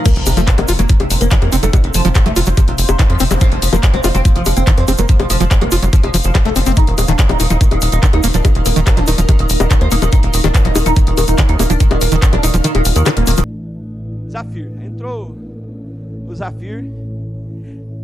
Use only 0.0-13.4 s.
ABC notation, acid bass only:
X:1
M:4/4
L:1/16
Q:1/4=143
K:none
V:1 name="Acid bass" clef=bass
F, z2 F, z _G, F G, F, z3 _E, z C G, | F, z2 F, z _G, F G, F, z3 _E, z C G, | F, z2 F, z _G, F G, F, z3 _E, z C G, | F, z2 F, z _G, F G, F, z F, z F, A, C C |
_E, z2 E, z F, _E F, E, z3 D, z _B, F, | _E, z2 E, z F, _E F, E, z3 D, z _B, F, | _E, z2 E, z F, _E F, E, z3 D, z _B, F, | _E, z2 E, z F, _E F, E, z3 D, z _B, F, |]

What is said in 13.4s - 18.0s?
Zafir. Entrou o Zafir.